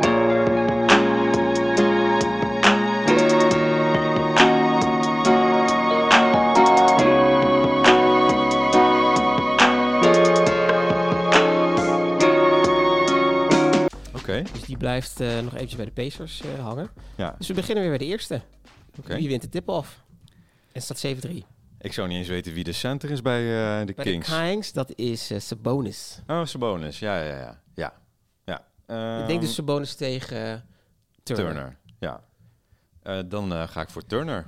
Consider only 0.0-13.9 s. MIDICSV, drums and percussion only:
0, 0, Header, 1, 2, 480
1, 0, Start_track
1, 0, Key_signature, -6, "minor"
1, 0, Tempo, 869565
1, 18, Time_signature, 4, 2, 24, 8
1, 7662, End_track
2, 0, Start_track
2, 0, Title_t, "Drums"
2, 18, Note_on_c, 9, 36, 106
2, 18, Note_on_c, 9, 42, 76
2, 73, Note_off_c, 9, 36, 0
2, 73, Note_off_c, 9, 42, 0
2, 258, Note_on_c, 9, 36, 101
2, 313, Note_off_c, 9, 36, 0
2, 378, Note_on_c, 9, 36, 90
2, 433, Note_off_c, 9, 36, 0
2, 497, Note_on_c, 9, 42, 76
2, 498, Note_on_c, 9, 39, 121
2, 552, Note_off_c, 9, 42, 0
2, 554, Note_off_c, 9, 39, 0
2, 738, Note_on_c, 9, 36, 91
2, 738, Note_on_c, 9, 42, 49
2, 793, Note_off_c, 9, 36, 0
2, 793, Note_off_c, 9, 42, 0
2, 858, Note_on_c, 9, 42, 52
2, 913, Note_off_c, 9, 42, 0
2, 977, Note_on_c, 9, 42, 75
2, 1033, Note_off_c, 9, 42, 0
2, 1218, Note_on_c, 9, 36, 92
2, 1219, Note_on_c, 9, 42, 69
2, 1273, Note_off_c, 9, 36, 0
2, 1274, Note_off_c, 9, 42, 0
2, 1338, Note_on_c, 9, 36, 95
2, 1393, Note_off_c, 9, 36, 0
2, 1458, Note_on_c, 9, 42, 74
2, 1461, Note_on_c, 9, 39, 113
2, 1513, Note_off_c, 9, 42, 0
2, 1516, Note_off_c, 9, 39, 0
2, 1699, Note_on_c, 9, 42, 63
2, 1754, Note_off_c, 9, 42, 0
2, 1758, Note_on_c, 9, 42, 62
2, 1813, Note_off_c, 9, 42, 0
2, 1818, Note_on_c, 9, 42, 62
2, 1874, Note_off_c, 9, 42, 0
2, 1879, Note_on_c, 9, 42, 59
2, 1934, Note_off_c, 9, 42, 0
2, 1938, Note_on_c, 9, 36, 102
2, 1938, Note_on_c, 9, 42, 75
2, 1993, Note_off_c, 9, 36, 0
2, 1993, Note_off_c, 9, 42, 0
2, 2178, Note_on_c, 9, 36, 98
2, 2233, Note_off_c, 9, 36, 0
2, 2298, Note_on_c, 9, 36, 91
2, 2353, Note_off_c, 9, 36, 0
2, 2417, Note_on_c, 9, 42, 70
2, 2418, Note_on_c, 9, 39, 122
2, 2472, Note_off_c, 9, 42, 0
2, 2474, Note_off_c, 9, 39, 0
2, 2658, Note_on_c, 9, 36, 96
2, 2658, Note_on_c, 9, 42, 50
2, 2713, Note_off_c, 9, 36, 0
2, 2713, Note_off_c, 9, 42, 0
2, 2778, Note_on_c, 9, 42, 54
2, 2833, Note_off_c, 9, 42, 0
2, 2897, Note_on_c, 9, 42, 76
2, 2952, Note_off_c, 9, 42, 0
2, 3138, Note_on_c, 9, 42, 69
2, 3193, Note_off_c, 9, 42, 0
2, 3377, Note_on_c, 9, 42, 79
2, 3380, Note_on_c, 9, 39, 120
2, 3432, Note_off_c, 9, 42, 0
2, 3435, Note_off_c, 9, 39, 0
2, 3497, Note_on_c, 9, 36, 92
2, 3553, Note_off_c, 9, 36, 0
2, 3617, Note_on_c, 9, 42, 59
2, 3673, Note_off_c, 9, 42, 0
2, 3677, Note_on_c, 9, 42, 62
2, 3732, Note_off_c, 9, 42, 0
2, 3738, Note_on_c, 9, 42, 63
2, 3793, Note_off_c, 9, 42, 0
2, 3798, Note_on_c, 9, 42, 65
2, 3853, Note_off_c, 9, 42, 0
2, 3857, Note_on_c, 9, 36, 102
2, 3857, Note_on_c, 9, 42, 80
2, 3913, Note_off_c, 9, 36, 0
2, 3913, Note_off_c, 9, 42, 0
2, 4098, Note_on_c, 9, 36, 100
2, 4153, Note_off_c, 9, 36, 0
2, 4218, Note_on_c, 9, 36, 95
2, 4273, Note_off_c, 9, 36, 0
2, 4337, Note_on_c, 9, 42, 74
2, 4339, Note_on_c, 9, 39, 123
2, 4392, Note_off_c, 9, 42, 0
2, 4394, Note_off_c, 9, 39, 0
2, 4577, Note_on_c, 9, 36, 92
2, 4578, Note_on_c, 9, 42, 50
2, 4633, Note_off_c, 9, 36, 0
2, 4633, Note_off_c, 9, 42, 0
2, 4698, Note_on_c, 9, 42, 50
2, 4753, Note_off_c, 9, 42, 0
2, 4817, Note_on_c, 9, 42, 75
2, 4872, Note_off_c, 9, 42, 0
2, 5057, Note_on_c, 9, 36, 95
2, 5057, Note_on_c, 9, 42, 69
2, 5113, Note_off_c, 9, 36, 0
2, 5113, Note_off_c, 9, 42, 0
2, 5177, Note_on_c, 9, 36, 90
2, 5232, Note_off_c, 9, 36, 0
2, 5297, Note_on_c, 9, 42, 80
2, 5300, Note_on_c, 9, 39, 119
2, 5352, Note_off_c, 9, 42, 0
2, 5355, Note_off_c, 9, 39, 0
2, 5537, Note_on_c, 9, 42, 61
2, 5593, Note_off_c, 9, 42, 0
2, 5597, Note_on_c, 9, 42, 61
2, 5652, Note_off_c, 9, 42, 0
2, 5658, Note_on_c, 9, 42, 64
2, 5713, Note_off_c, 9, 42, 0
2, 5717, Note_on_c, 9, 42, 60
2, 5772, Note_off_c, 9, 42, 0
2, 5777, Note_on_c, 9, 36, 109
2, 5777, Note_on_c, 9, 42, 77
2, 5832, Note_off_c, 9, 42, 0
2, 5833, Note_off_c, 9, 36, 0
2, 5902, Note_on_c, 9, 37, 99
2, 5957, Note_off_c, 9, 37, 0
2, 6017, Note_on_c, 9, 36, 95
2, 6073, Note_off_c, 9, 36, 0
2, 6137, Note_on_c, 9, 36, 92
2, 6193, Note_off_c, 9, 36, 0
2, 6257, Note_on_c, 9, 42, 73
2, 6258, Note_on_c, 9, 39, 126
2, 6312, Note_off_c, 9, 42, 0
2, 6313, Note_off_c, 9, 39, 0
2, 6498, Note_on_c, 9, 36, 88
2, 6498, Note_on_c, 9, 46, 49
2, 6553, Note_off_c, 9, 36, 0
2, 6553, Note_off_c, 9, 46, 0
2, 6737, Note_on_c, 9, 42, 77
2, 6792, Note_off_c, 9, 42, 0
2, 6978, Note_on_c, 9, 36, 92
2, 6979, Note_on_c, 9, 42, 69
2, 7033, Note_off_c, 9, 36, 0
2, 7034, Note_off_c, 9, 42, 0
2, 7218, Note_on_c, 9, 42, 74
2, 7273, Note_off_c, 9, 42, 0
2, 7458, Note_on_c, 9, 42, 62
2, 7459, Note_on_c, 9, 46, 81
2, 7461, Note_on_c, 9, 38, 95
2, 7514, Note_off_c, 9, 42, 0
2, 7514, Note_off_c, 9, 46, 0
2, 7516, Note_off_c, 9, 38, 0
2, 7578, Note_on_c, 9, 42, 61
2, 7581, Note_on_c, 9, 38, 94
2, 7634, Note_off_c, 9, 42, 0
2, 7636, Note_off_c, 9, 38, 0
2, 7662, End_track
0, 0, End_of_file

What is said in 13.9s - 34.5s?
oké. Dus die blijft eh, nog eventjes bij de Pacers eh, hangen. Ja, Dus we beginnen weer bij de eerste. oké. Wie wint de tip-off? En het staat 7-3. Ik zou niet eens weten wie de center is bij eh, de Bij Kings. de Kings, dat is eh, Sabonis. Oh, Sabonis. Ja, ja, ja. Ja. ja. ik denk dus Ehm, Sabonis tegen eh, Turner. Turner. Ja. Dan ga ik voor Turner.